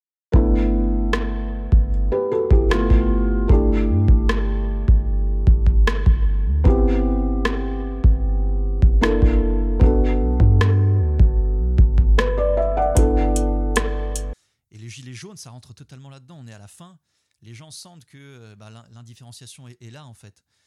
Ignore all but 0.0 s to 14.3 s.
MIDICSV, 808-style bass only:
0, 0, Header, 1, 2, 480
1, 0, Start_track
1, 0, Key_signature, 1, "major"
1, 0, Tempo, 789474
1, 204, Time_signature, 4, 2, 24, 8
1, 8715, End_track
2, 0, Start_track
2, 0, Title_t, "808-style bass"
2, 0, Program_c, 0, 38
2, 204, Note_on_c, 0, 31, 105
2, 1020, Note_off_c, 0, 31, 0
2, 1047, Note_on_c, 0, 31, 100
2, 1276, Note_off_c, 0, 31, 0
2, 1523, Note_on_c, 0, 31, 90
2, 1754, Note_off_c, 0, 31, 0
2, 1764, Note_on_c, 0, 31, 99
2, 2110, Note_off_c, 0, 31, 0
2, 2124, Note_on_c, 0, 31, 94
2, 2366, Note_on_c, 0, 43, 86
2, 2375, Note_off_c, 0, 31, 0
2, 2479, Note_off_c, 0, 43, 0
2, 2483, Note_on_c, 0, 31, 95
2, 2944, Note_off_c, 0, 31, 0
2, 2968, Note_on_c, 0, 31, 98
2, 3312, Note_off_c, 0, 31, 0
2, 3325, Note_on_c, 0, 31, 93
2, 3671, Note_off_c, 0, 31, 0
2, 3686, Note_on_c, 0, 31, 105
2, 3926, Note_on_c, 0, 38, 91
2, 3935, Note_off_c, 0, 31, 0
2, 4039, Note_off_c, 0, 38, 0
2, 4046, Note_on_c, 0, 31, 97
2, 4861, Note_off_c, 0, 31, 0
2, 4888, Note_on_c, 0, 31, 99
2, 5347, Note_off_c, 0, 31, 0
2, 5364, Note_on_c, 0, 30, 89
2, 5595, Note_off_c, 0, 30, 0
2, 5606, Note_on_c, 0, 30, 102
2, 5951, Note_off_c, 0, 30, 0
2, 5965, Note_on_c, 0, 31, 96
2, 6205, Note_on_c, 0, 35, 87
2, 6214, Note_off_c, 0, 31, 0
2, 6319, Note_off_c, 0, 35, 0
2, 6323, Note_on_c, 0, 43, 101
2, 6686, Note_on_c, 0, 38, 94
2, 6695, Note_off_c, 0, 43, 0
2, 6799, Note_off_c, 0, 38, 0
2, 6807, Note_on_c, 0, 31, 103
2, 7044, Note_on_c, 0, 35, 91
2, 7053, Note_off_c, 0, 31, 0
2, 7158, Note_off_c, 0, 35, 0
2, 7165, Note_on_c, 0, 31, 100
2, 7860, Note_off_c, 0, 31, 0
2, 7883, Note_on_c, 0, 31, 102
2, 8699, Note_off_c, 0, 31, 0
2, 8715, End_track
0, 0, End_of_file